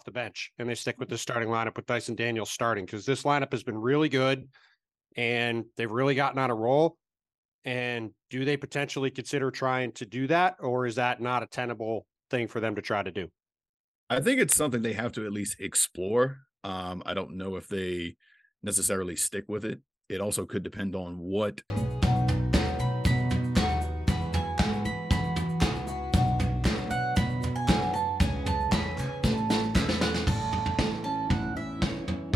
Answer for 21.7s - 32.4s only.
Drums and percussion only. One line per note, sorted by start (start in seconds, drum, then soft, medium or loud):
21.77 shaker medium
21.90 shaker soft
22.03 kick loud
22.03 floor tom loud
22.03 shaker medium
22.16 shaker soft
22.28 floor tom medium
22.28 shaker medium
22.54 kick loud
22.54 snare loud
22.54 clap medium
22.54 shaker medium
22.67 shaker soft
22.79 shaker medium
23.05 kick loud
23.05 floor tom loud
23.05 shaker loud
23.18 shaker soft
23.30 floor tom medium
23.30 shaker medium
23.44 shaker soft
23.56 kick loud
23.56 snare loud
23.56 clap medium
23.56 shaker medium
23.69 shaker soft
23.81 shaker medium
24.08 kick loud
24.08 floor tom loud
24.08 shaker medium
24.21 shaker soft
24.33 floor tom loud
24.33 shaker medium
24.58 kick loud
24.58 snare loud
24.58 clap loud
24.58 shaker medium
24.73 shaker soft
24.85 shaker medium
25.11 kick loud
25.11 floor tom loud
25.11 shaker loud
25.24 shaker soft
25.36 floor tom medium
25.36 shaker medium
25.49 shaker soft
25.61 kick loud
25.61 snare loud
25.61 clap loud
25.61 shaker loud
25.75 shaker soft
25.87 shaker medium
26.14 kick loud
26.14 floor tom loud
26.14 shaker loud
26.27 shaker soft
26.40 floor tom loud
26.40 shaker medium
26.64 kick loud
26.64 snare loud
26.64 clap loud
26.64 shaker medium
26.78 shaker soft
26.91 shaker medium
27.16 kick loud
27.16 floor tom loud
27.16 shaker loud
27.29 shaker soft
27.42 floor tom medium
27.42 shaker medium
27.56 shaker soft
27.68 kick loud
27.68 snare loud
27.68 clap loud
27.68 shaker medium
27.82 shaker soft
27.95 shaker medium
28.20 kick loud
28.20 floor tom loud
28.20 shaker medium
28.46 floor tom medium
28.46 shaker medium
28.60 shaker soft
28.72 kick loud
28.72 snare loud
28.72 clap medium
28.72 shaker medium
28.98 clap medium
28.98 shaker medium
29.24 kick loud
29.24 snare medium
29.24 shaker loud
29.37 shaker soft
29.50 snare medium
29.50 shaker medium
29.63 shaker soft
29.75 kick loud
29.75 snare medium
29.75 clap medium
29.75 shaker medium
29.89 snare medium
30.01 snare loud
30.01 shaker medium
30.14 snare medium
30.14 shaker soft
30.27 kick loud
30.27 floor tom loud
30.27 crash medium
30.53 floor tom medium
30.66 floor tom medium
30.79 kick medium
30.79 snare loud
31.30 kick medium
31.30 floor tom loud
31.82 kick loud
31.82 snare medium
32.08 floor tom medium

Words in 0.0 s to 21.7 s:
the bench and they stick with the starting lineup with Dyson Daniels starting? Because this lineup has been really good, and they've really gotten on a roll. And do they potentially consider trying to do that, or is that not a tenable thing for them to try to do? I think it's something they have to at least explore. Um, I don't know if they necessarily stick with it. It also could depend on what